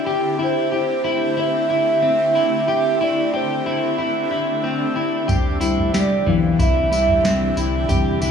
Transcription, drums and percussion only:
5.29 kick, floor tom, tambourine
5.61 tambourine
5.78 floor tom
5.94 snare, tambourine
6.27 floor tom
6.59 kick, floor tom, tambourine
6.93 tambourine
7.09 floor tom
7.25 snare, tambourine
7.57 tambourine
7.89 kick, floor tom, tambourine
8.22 tambourine

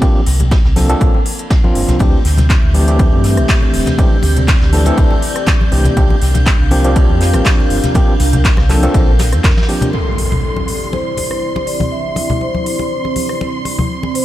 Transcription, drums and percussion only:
0.01 kick, closed hi-hat, ride, high conga
0.15 ride
0.26 snare, open hi-hat, ride
0.40 closed hi-hat, high conga, low conga
0.51 kick, snare, closed hi-hat, ride
0.65 snare
0.76 snare, open hi-hat, ride, high conga
0.89 closed hi-hat
1.00 kick, closed hi-hat, ride
1.14 high conga
1.25 open hi-hat, ride
1.39 closed hi-hat
1.50 kick, snare, closed hi-hat, ride
1.64 high conga
1.75 open hi-hat, ride
1.89 snare, closed hi-hat, low conga
1.99 kick, closed hi-hat, ride, muted conga, high conga
2.25 snare, open hi-hat, ride
2.38 snare, closed hi-hat, muted conga, high conga, low conga
2.50 kick, snare, clap, closed hi-hat, ride
2.63 ride, muted conga
2.74 open hi-hat, ride, high conga
2.88 closed hi-hat
2.99 kick, closed hi-hat, ride, muted conga
3.12 high conga
3.24 snare, open hi-hat, ride, muted conga
3.37 cross-stick, closed hi-hat
3.48 kick, snare, clap, closed hi-hat, ride
3.62 muted conga, high conga
3.74 open hi-hat, ride
3.86 snare, closed hi-hat, muted conga, low conga
3.98 kick, closed hi-hat, ride, high conga
4.12 ride
4.23 snare, open hi-hat, ride, muted conga
4.37 closed hi-hat, high conga, low conga
4.48 kick, snare, clap, closed hi-hat, ride, muted conga
4.61 snare
4.73 snare, open hi-hat, ride, high conga
4.86 closed hi-hat, muted conga
4.98 kick, closed hi-hat, ride
5.11 muted conga, high conga
5.22 open hi-hat, ride
5.36 cross-stick, closed hi-hat
5.47 kick, snare, clap, closed hi-hat, ride, muted conga
5.61 high conga
5.72 open hi-hat, ride, muted conga
5.85 snare, closed hi-hat, low conga
5.97 kick, closed hi-hat, ride, high conga
6.10 muted conga
6.21 snare, open hi-hat, ride
6.34 snare, closed hi-hat, muted conga, high conga, low conga
6.46 kick, snare, clap, closed hi-hat, ride
6.60 ride
6.71 open hi-hat, ride, muted conga, high conga
6.84 closed hi-hat
6.96 kick, closed hi-hat, ride, muted conga
7.09 high conga
7.21 snare, open hi-hat, ride
7.34 cross-stick, closed hi-hat, muted conga
7.45 kick, snare, clap, closed hi-hat, ride
7.59 muted conga, high conga
7.70 open hi-hat, ride
7.84 snare, closed hi-hat, low conga
7.94 kick, closed hi-hat, ride, muted conga, high conga
8.08 ride
8.20 snare, open hi-hat, ride, muted conga
8.33 closed hi-hat, high conga, low conga
8.45 kick, snare, clap, closed hi-hat, ride
8.57 cross-stick, snare, muted conga
8.69 snare, clap, open hi-hat, ride, high conga
8.83 closed hi-hat, muted conga
8.94 kick, closed hi-hat, ride
9.08 high conga
9.19 snare, open hi-hat, ride, muted conga
9.32 cross-stick, closed hi-hat, ride
9.44 kick, snare, clap, closed hi-hat, ride, muted conga
9.51 snare, ride
9.57 snare, ride, high conga
9.62 snare, ride
9.68 open hi-hat, ride
9.81 closed hi-hat, muted conga, low conga
9.93 muted conga
10.18 open hi-hat
10.32 muted conga, low conga
10.56 muted conga, high conga
10.68 open hi-hat
10.93 muted conga
11.17 open hi-hat, muted conga, high conga
11.31 cross-stick
11.56 muted conga
11.67 open hi-hat
11.80 muted conga, high conga, low conga
12.16 open hi-hat, muted conga
12.30 low conga
12.41 muted conga
12.55 high conga
12.66 open hi-hat
12.79 muted conga
13.05 muted conga
13.16 open hi-hat, high conga
13.29 cross-stick
13.41 muted conga
13.65 open hi-hat, muted conga
13.79 high conga, low conga
14.03 muted conga
14.15 open hi-hat

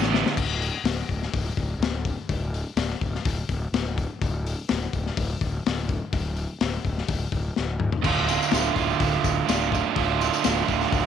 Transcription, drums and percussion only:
0.02 snare
0.14 snare
0.26 snare
0.37 kick, crash
0.62 open hi-hat
0.85 snare, open hi-hat
1.09 kick, open hi-hat
1.22 snare
1.34 kick, open hi-hat
1.57 kick, open hi-hat
1.82 snare, open hi-hat
2.05 kick, open hi-hat
2.29 kick, open hi-hat
2.54 open hi-hat
2.77 snare, open hi-hat
2.89 snare
3.01 kick, open hi-hat
3.15 snare
3.25 kick, open hi-hat
3.49 kick, open hi-hat
3.74 snare, open hi-hat
3.98 kick, open hi-hat
4.22 kick, open hi-hat
4.46 open hi-hat
4.69 snare, open hi-hat
4.93 kick, open hi-hat
5.06 snare
5.17 kick, open hi-hat
5.41 kick, open hi-hat
5.66 snare, open hi-hat
5.89 kick, open hi-hat
6.13 kick, open hi-hat
6.36 open hi-hat
6.61 snare, open hi-hat
6.85 kick, open hi-hat
6.98 snare
7.08 kick, open hi-hat
7.32 kick, open hi-hat
7.56 snare
7.80 mid tom
7.92 floor tom
8.04 kick, crash
8.28 open hi-hat, tambourine
8.42 tambourine
8.51 snare, open hi-hat, tambourine
8.66 tambourine
8.76 kick, open hi-hat, tambourine
8.90 tambourine
9.00 kick, open hi-hat, tambourine
9.24 kick, open hi-hat, tambourine
9.49 snare, open hi-hat, tambourine
9.72 kick, open hi-hat, tambourine
9.96 kick, open hi-hat
10.21 open hi-hat, tambourine
10.33 tambourine
10.44 snare, open hi-hat, tambourine
10.57 tambourine
10.69 kick, open hi-hat, tambourine
10.81 snare, tambourine
10.92 kick, open hi-hat, tambourine

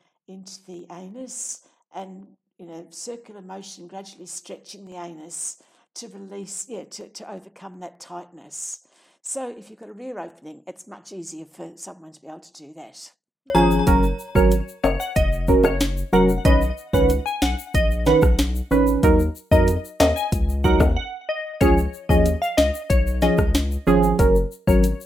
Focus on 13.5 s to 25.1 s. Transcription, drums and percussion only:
13.55 shaker
13.71 shaker
13.87 kick, closed hi-hat, shaker
14.03 shaker
14.19 shaker
14.35 kick, shaker
14.51 closed hi-hat, shaker
14.68 shaker
14.84 high timbale, shaker
15.00 shaker
15.16 kick, closed hi-hat, shaker
15.33 shaker
15.48 kick, shaker
15.64 cross-stick, high timbale, shaker
15.80 snare, closed hi-hat, shaker
15.97 shaker
16.13 shaker
16.29 shaker
16.45 kick, closed hi-hat, shaker
16.61 shaker
16.78 shaker
16.93 kick, shaker
17.09 closed hi-hat, shaker
17.27 shaker
17.42 snare, shaker
17.59 shaker
17.74 kick, closed hi-hat, shaker
17.91 shaker
18.06 snare, shaker
18.22 kick, cross-stick, shaker
18.39 snare, closed hi-hat, shaker
18.55 shaker
18.71 shaker
18.87 shaker
19.03 kick, closed hi-hat, shaker
19.19 shaker
19.35 shaker
19.51 kick, shaker
19.67 closed hi-hat, shaker
19.85 shaker
20.00 snare, high timbale, shaker
20.17 shaker
20.32 kick, closed hi-hat, shaker
20.49 shaker
20.64 kick, shaker
20.80 kick, cross-stick, high timbale, shaker
21.61 kick, closed hi-hat, shaker
21.78 shaker
21.94 shaker
22.09 kick, shaker
22.26 closed hi-hat, shaker
22.43 shaker
22.58 snare, shaker
22.75 shaker
22.90 kick, closed hi-hat, shaker
23.07 shaker
23.22 snare, shaker
23.38 kick, cross-stick, shaker
23.55 snare, closed hi-hat, shaker
23.71 shaker
23.87 shaker
24.03 shaker
24.19 kick, closed hi-hat, shaker
24.36 shaker
24.52 shaker
24.68 kick, shaker
24.84 closed hi-hat, shaker
25.01 shaker

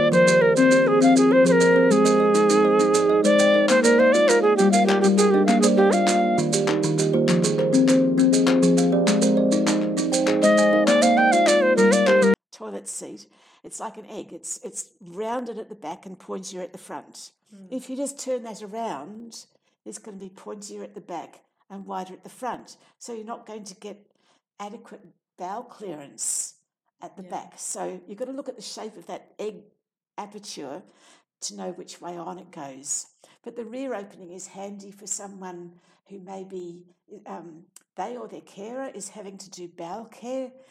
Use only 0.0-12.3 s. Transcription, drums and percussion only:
0.13 maracas
0.28 maracas
0.57 maracas
0.71 maracas
1.02 maracas
1.16 maracas
1.46 maracas
1.61 maracas
1.91 maracas
2.06 maracas
2.35 maracas
2.50 maracas
2.80 maracas
2.94 maracas
3.25 maracas
3.39 maracas
3.69 clap, maracas
3.84 clap, maracas
3.99 clap
4.14 maracas
4.29 clap, maracas
4.59 maracas
4.73 maracas
4.89 clap
5.04 maracas
5.18 clap, maracas
5.49 clap, maracas
5.63 clap, maracas
5.78 clap
5.93 maracas
6.07 clap, maracas
6.38 maracas
6.53 maracas
6.68 clap
6.83 maracas
6.99 clap, maracas
7.29 clap, maracas
7.43 clap, maracas
7.59 clap
7.74 maracas
7.88 clap, maracas
8.19 maracas
8.33 maracas
8.47 clap
8.63 maracas
8.78 clap, maracas
9.08 clap, maracas
9.22 maracas
9.52 maracas
9.67 clap, maracas
9.82 clap
9.98 maracas
10.13 maracas
10.27 clap
10.42 clap, maracas
10.58 maracas
10.88 clap, maracas
11.02 clap, maracas
11.18 clap
11.33 maracas
11.47 clap, maracas
11.78 maracas
11.92 maracas
12.07 clap
12.22 maracas

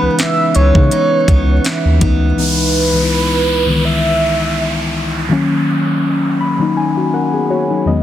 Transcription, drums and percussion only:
0.19 snare, closed hi-hat
0.55 closed hi-hat
0.75 kick
0.91 closed hi-hat
1.28 kick, closed hi-hat
1.65 snare, closed hi-hat
2.01 kick, closed hi-hat

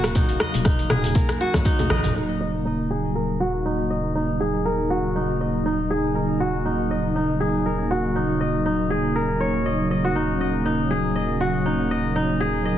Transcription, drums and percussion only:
0.04 cross-stick, shekere
0.15 kick, closed hi-hat, mid tom, shekere
0.29 closed hi-hat, shekere
0.40 cross-stick, djembe slap
0.54 closed hi-hat, high conga, shekere
0.65 kick, cross-stick, closed hi-hat, high conga, shekere
0.79 closed hi-hat, shekere
0.90 cross-stick, mid tom, high conga
1.03 closed hi-hat, djembe tone, shekere
1.15 kick, closed hi-hat, high conga, shekere
1.29 cross-stick, closed hi-hat, djembe slap, shekere
1.54 kick, cross-stick, closed hi-hat, low conga, shekere
1.65 kick, closed hi-hat, shekere
1.79 closed hi-hat, high tom, high conga, djembe tone, shekere
1.90 cross-stick, mid tom, djembe slap
2.04 closed hi-hat, mid tom, djembe tone, shekere

